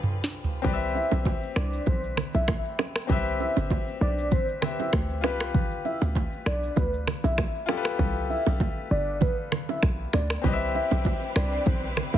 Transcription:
Already playing: C2 D3 G3 C4 F4 G4 A4 B4
0.03 mid tom
0.24 snare
0.44 floor tom
0.62 C2 C4 G4 B4, kick, low conga, shaker
0.67 D5
0.73 E5
0.81 shaker
0.95 E5, low bongo, shaker
1.11 B1, low bongo, shaker
1.25 kick, high bongo, shaker
1.42 shaker
1.56 C2 D5, finger snap, cross-stick, shaker
1.73 shaker
1.86 B1 C5, kick, high bongo, low conga, shaker
2.03 shaker
2.17 finger snap, cross-stick, low conga, shaker
2.34 B1 E5, low bongo, shaker
2.48 finger snap, kick, cross-stick, high bongo, shaker
2.65 shaker
2.79 finger snap, cross-stick, low bongo, shaker
2.96 finger snap, cross-stick, shaker
3.07 C2 C4 G4 B4, kick, low conga, shaker
3.12 E5
3.26 shaker
3.40 E5, low bongo, shaker
3.56 G1, low bongo, shaker
3.70 kick, high bongo, shaker
3.88 shaker
4.01 B1 D5, shaker
4.18 shaker
4.31 C5, kick, high bongo, low conga, shaker
4.48 shaker
4.61 C4 G4 B4 E5, finger snap, cross-stick, low conga, shaker
4.79 E5, low bongo, shaker
4.93 D2, finger snap, kick, cross-stick, high bongo, shaker
5.10 shaker
5.21 C2 F4 G4 B4, finger snap, cross-stick, low bongo, shaker
5.26 B4
5.40 finger snap, cross-stick, shaker
5.54 kick, low conga, shaker
5.71 shaker
5.85 E5, low bongo, shaker
6.02 D2, low bongo, shaker
6.15 kick, high bongo, shaker
6.33 shaker
6.46 B1 D5, finger snap, cross-stick, shaker
6.63 shaker
6.76 D2 B4, kick, high bongo, low conga, shaker
6.94 shaker
7.07 finger snap, cross-stick, low conga, shaker
7.24 B1 E5, low bongo, shaker
7.38 finger snap, kick, cross-stick, high bongo, shaker
7.55 shaker
7.66 F4 G4, finger snap, cross-stick, low bongo, shaker
7.71 A4
7.77 B4
7.85 finger snap, cross-stick, shaker
7.99 C2, kick, low conga
8.30 E5, low bongo
8.46 B1, low bongo
8.60 kick, high bongo
8.91 G1 D5
9.21 B4, kick, high bongo, low conga
9.52 finger snap, cross-stick, low conga
9.69 E5, low bongo
9.83 B1, finger snap, kick, cross-stick, high bongo
10.13 D2 D5, finger snap, cross-stick, low bongo
10.30 finger snap, cross-stick
10.42 C2 C4 E4 G4 B4, kick, low conga, shaker
10.47 D#5
10.53 E5
10.61 shaker
10.75 E5, low bongo, shaker
10.91 B1, low bongo, shaker
11.05 kick, high bongo, shaker
11.22 shaker
11.35 C2 D5, finger snap, cross-stick, shaker
11.53 shaker
11.66 B1 C5, kick, high bongo, low conga, shaker
11.83 shaker
11.97 finger snap, cross-stick, low conga, shaker
12.14 B1 E5, low bongo, shaker

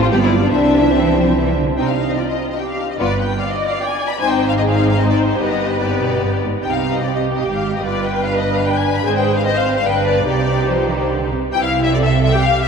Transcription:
Already playing: A1 A2 C5
0.02 F4
0.12 G1 G2 F3 B3 G4 D5
0.23 E4
0.42 D4
0.52 C2 C3 E3 C4 D4 E5
0.95 E3 C4
1.16 F3
1.37 E3
1.57 D3
1.77 C2 C3 C4 D#4 G5
1.88 F5
2.10 D#5
2.19 F4 D5
2.29 D#5
2.50 D#5
2.59 G4 G5
2.70 F5
2.90 D#5
2.99 G1 G2 B3 F4 B4 D5
3.20 G5
3.40 D5 F5
3.50 D#5
3.70 F5
3.80 G5
3.90 G#5
4.09 B5
4.20 G#1 G#2 C4 D#4 C5 G#5
4.29 G5
4.49 F5
4.58 C4 D#4 G#4 D#5
4.70 F5
4.90 F5
4.98 C4 D#4 C5 D#5
5.10 D5
5.30 C5
5.39 G1 G2 B3 G4 B4 D#5
5.82 G2 B3 G4 D5
6.02 B2
6.23 G2
6.43 G#2
6.63 C2 C3 D#4 G4 G5
6.72 F5
6.93 D#5
7.04 G4 D5
7.15 D#5
7.36 D#5
7.45 G#1 G#2 G5
7.55 F5
7.77 D#5
7.85 G1 G2 F4 B4 D5
8.04 G5
8.25 D4 B4 F5
8.35 D#5
8.55 F5
8.66 G5
8.76 G#5
8.97 B5
9.05 G#1 G#2 C4 G#4 C5 G#5
9.17 G5
9.37 F5
9.45 C4 C5 D#5
9.56 F5
9.77 F5
9.86 G1 G2 D4 B4 G5
10.07 D5
10.27 C2 C3 D#4 G4 D5
10.68 F3 C5
10.91 D#3
11.12 D3
11.32 C3
11.52 C2 C3 E4 G5
11.63 F5
11.84 E5
11.94 A4 D5
12.03 E5
12.23 E5
12.33 G4 G5
12.43 F5
12.62 E5

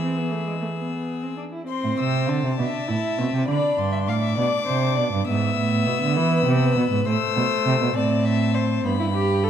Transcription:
Already playing: E3 G#4 E6
0.02 C4
0.18 B3
0.32 A3
0.47 G#3
0.61 A3
0.77 B3
1.23 C4
1.37 D4
1.53 E4
1.67 C4 C5 C6
1.84 A2
1.99 C3 E6
2.29 D3 A5
2.45 C3
2.59 B2 D4 E5
2.88 A2 E4
3.19 B2 C4
3.33 C3
3.48 D3 D4 D5 B5
3.77 G2 C6
3.92 E5
4.08 A2 F5 D6
4.22 E5
4.37 B2 D4 D5
4.67 C3 C5
4.96 B2 D5
5.13 G2
5.26 G#2 B3 E5 E6
5.57 A2
5.87 B2
6.02 D3
6.16 E3 B4
6.46 C3
6.76 B2
6.91 G#2
7.06 A2 A3 C5 E6
7.36 B2
7.66 C3
7.81 B2
7.95 A2 C4 D5 A5
8.25 E5
8.54 C5
8.85 G2 B3 B5
8.99 E4
9.14 G4
9.44 A4

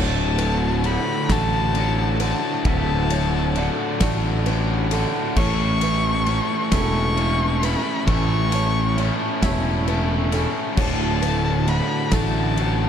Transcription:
Already playing: D1 D2 A2 D3 A3 D4 F#4 A4 C#5 A5
0.38 A2 D3 A3 F#4 B4, ride
0.84 A2 D3 A3 F#4 B5, ride
1.29 A1 D3 A3 F#4 A4 A5, kick, snare, ride
1.75 A2 D3 A3 F#4, ride
2.20 D3 A3 F#4 B4 A5, ride
2.65 D1 D2 A2 D3 A3 F#4 E5 A5, kick, ride
3.10 A2 D3 A3 F#4 C#5, ride
3.56 A2 D3 A3 F#4 D5, ride
4.00 A1 D3 A3 F#4 D5, kick, snare, ride
4.46 A2 D3 A3 F#4 B4, ride
4.91 D3 A3 F#4 A4, ride
5.36 A1 A2 E3 A3 C#4 E4 A4 C#5 C#6, kick, crash
5.81 E3 A3 C#4 E4 A4 B4, ride
6.26 A3 C#4 E4 A4, ride
6.71 E1 A3 C#4 E4 A4 C#6, kick, snare, ride
7.17 A3 C#4 E4 A4, ride
7.62 A3 C#4 E4 A4 B4 B5, ride
8.07 A1 A2 E3 A3 C#4 E4 A4 C#6, kick, ride
8.51 E3 A3 C#4 E4 A4 C#5, ride
8.96 A3 C#4 E4 A4 C#5, ride
9.41 E1 A3 C#4 E4 A4 C#5, kick, snare, ride
9.87 A3 C#4 E4 A4 B4, ride
10.31 A3 C#4 E4 A4, ride
10.76 D1 D2 A2 D3 A3 D4 F#4 C#5 F#5 A5, kick, crash
11.22 A2 D3 A3 F#4 B4, ride
11.66 A2 D3 A3 F#4 B5, ride
12.12 A1 D3 A3 F#4 A4 A5, kick, snare, ride
12.57 A2 D3 A3 F#4, ride

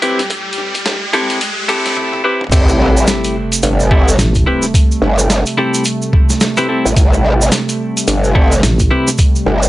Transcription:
Already playing: A2 G3 G4, riser
0.02 C4 E4 G4 B4, closed hi-hat
0.19 snare, closed hi-hat
0.30 kick, closed hi-hat
0.53 closed hi-hat
0.58 snare
0.75 kick, closed hi-hat
0.86 snare, closed hi-hat
1.13 C4 E4 G4 A4, closed hi-hat
1.30 closed hi-hat
1.41 closed hi-hat
1.68 C4 E4 G4 A4, kick, closed hi-hat
1.86 snare, closed hi-hat
1.97 high tom
2.13 high tom
2.24 C4 E4 G4 B4
2.41 mid tom
2.44 mid tom
2.47 mid tom
2.50 A1 C3 G3 A3 C4 G4, kick, closed hi-hat, mid tom, sub drop, shaker
2.52 E4 A4, mid tom, crash
2.56 mid tom
2.61 mid tom
2.65 mid tom, shaker
2.80 snare
2.97 shaker
3.07 snare, closed hi-hat, shaker
3.24 closed hi-hat, shaker
3.52 closed hi-hat, shaker
3.63 G1, closed hi-hat, shaker
3.80 shaker
3.91 C4 E4 G4 A4, kick
4.08 shaker
4.18 A1, snare, closed hi-hat, shaker
4.35 kick, closed hi-hat, shaker
4.46 C4 E4 G4 B4
4.62 snare, shaker
4.74 kick, closed hi-hat, shaker
4.92 shaker
5.02 G1, snare
5.18 shaker
5.30 snare, closed hi-hat, shaker
5.46 closed hi-hat, shaker
5.57 C4 E4 G4 A4
5.74 closed hi-hat, shaker
5.84 closed hi-hat, shaker
6.02 shaker
6.13 kick
6.30 snare, shaker
6.40 snare, closed hi-hat, shaker
6.57 C4 E4 G4 B4, closed hi-hat, shaker
6.69 C4 E4 G4 A4
6.85 A1, shaker
6.96 A1, kick, closed hi-hat, shaker
7.14 shaker
7.24 snare
7.41 shaker
7.52 snare, closed hi-hat, shaker
7.69 closed hi-hat, shaker
7.97 closed hi-hat, shaker
8.08 G1, closed hi-hat, shaker
8.24 shaker
8.35 C4 E4 G4 A4, kick
8.52 shaker
8.63 A1, snare, closed hi-hat, shaker
8.79 kick, closed hi-hat, shaker
8.91 C4 E4 G4 B4
9.08 snare, shaker
9.18 kick, closed hi-hat, shaker
9.36 shaker
9.46 G1, snare
9.63 shaker

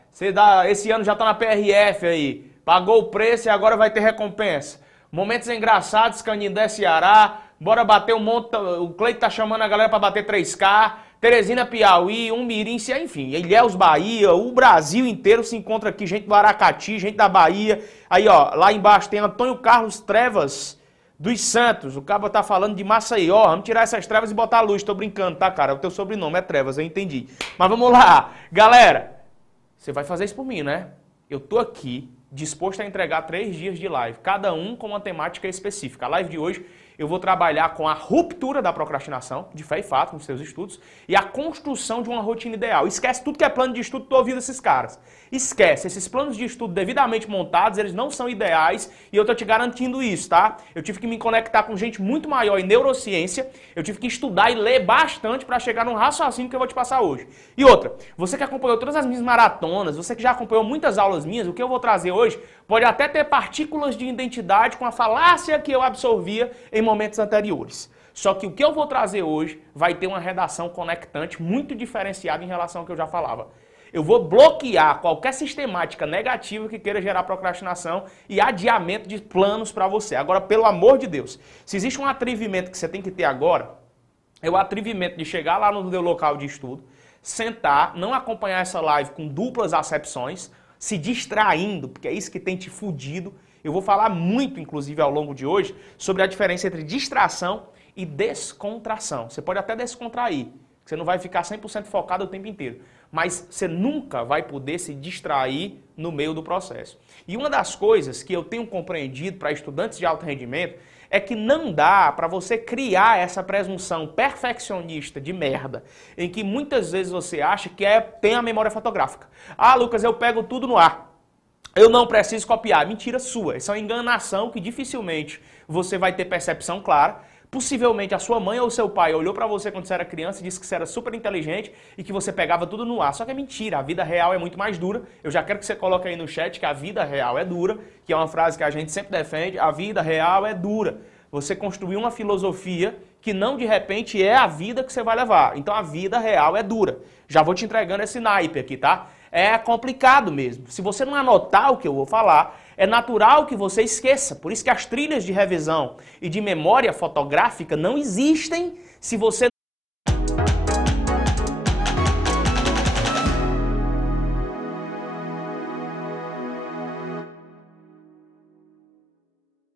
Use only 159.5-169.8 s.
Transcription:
160.06 E1 E3 G#3 B3 D#4 F#4 G#4 D#5, kick, clap, closed hi-hat, riser
160.18 F#4
160.28 D#4, closed hi-hat
160.38 E2 E3 B3 F#4 G#4 E5
160.48 D#4, kick, clap, closed hi-hat
160.58 B4
160.67 B1 B3 D#4 F#4 G#4 A4 C#5 D#5 G#5, closed hi-hat
160.71 closed hi-hat
160.74 F#4, closed hi-hat
160.85 D#3 A3 C#4, kick, clap, closed hi-hat
160.89 G#5
160.98 G#4
161.07 B1 B3 C#4 F#4 G#4 A4 C#5 D#5 F#5, closed hi-hat
161.17 A4 G#5
161.27 kick, clap, closed hi-hat
161.37 B1 B3 F#4 G#4 A4 C#5 D#5, closed hi-hat
161.47 C#4, closed hi-hat
161.57 G#4
161.65 E1 E3 G#3 B3 D#4 F#4 G#4 D#5, kick, clap, closed hi-hat
161.69 F#4
161.77 F#4 G#5
161.87 D#4, clap, closed hi-hat
161.97 E2 E3 B3 F#4 G#4 E5 C#6
162.06 kick, clap, closed hi-hat
162.17 B4
162.26 A1 A3 D#4 E4 F#4 B4 C#5 C#6, clap, closed hi-hat
162.30 closed hi-hat
162.33 F#4, closed hi-hat
162.44 C#3 A3 B3 E6, kick, clap, closed hi-hat
162.48 F#4
162.57 A4, clap
162.66 A1 A3 C#4 E4 F#4 B4 C#5, clap, closed hi-hat
162.76 B4, clap
162.86 C#4, kick, clap, closed hi-hat
162.96 A2 A3 E4 F#4 B4 C#5, clap, closed hi-hat
163.06 C#4 E6, clap, closed hi-hat
163.16 A4, clap
163.23 E1 E3 G#3 B3 D#4 F#4 G#4 D#5, snare, floor tom
163.27 D#4 F#4

